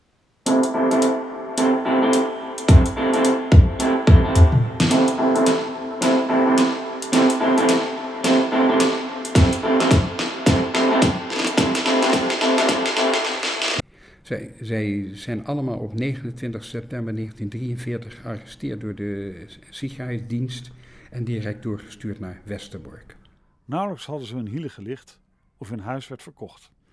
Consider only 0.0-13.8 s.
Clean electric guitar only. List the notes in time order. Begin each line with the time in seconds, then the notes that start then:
0.46 C4 E4 G4 A4
0.74 C4 E4 G4 A4
0.91 C4 E4 G4 A4
1.57 C4 E4 G4 A4
1.85 C4 E4 G4 A4
2.02 C4 E4 G4 A4
2.68 C4 E4 G4 A4
2.96 C4 E4 G4 A4
3.13 C4 E4 G4 A4
3.79 C4 E4 G4 A4
4.07 C4 E4 G4 A4
4.24 C4 E4 G4 A4
4.90 C4 E4 G4 A4
5.18 C4 E4 G4 A4
5.35 C4 E4 G4 A4
6.01 C4 E4 G4 A4
6.29 C4 E4 G4 A4
6.46 C4 E4 G4 A4
7.12 C4 E4 G4 A4
7.40 C4 E4 G4 A4
7.57 C4 E4 G4 A4
8.24 C4 E4 G4 A4
8.52 C4 E4 G4 A4
8.69 C4 E4 G4 A4
9.35 C4 E4 G4 A4
9.63 C4 E4 G4 A4
9.80 C4 E4 G4 A4
10.46 C4 E4 G4 A4
10.74 C4 E4 G4 A4
10.91 C4 E4 G4 A4
11.57 C4 E4 G4 A4
11.85 C4 E4 G4 A4
12.02 C4 E4 G4 A4
12.13 C4 E4 A4
12.41 C4 E4 G4 A4
12.58 C4 E4 G4 A4
12.68 C4 E4 G4 A4
12.96 C4 E4 G4 A4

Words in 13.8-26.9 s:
Zij, zij zijn allemaal op 29 september 1943 gearresteerd door de Sicherheidsdienst en direct doorgestuurd naar Westerbork. Nauwelijks hadden ze hun hielen gelicht of hun huis werd verkocht.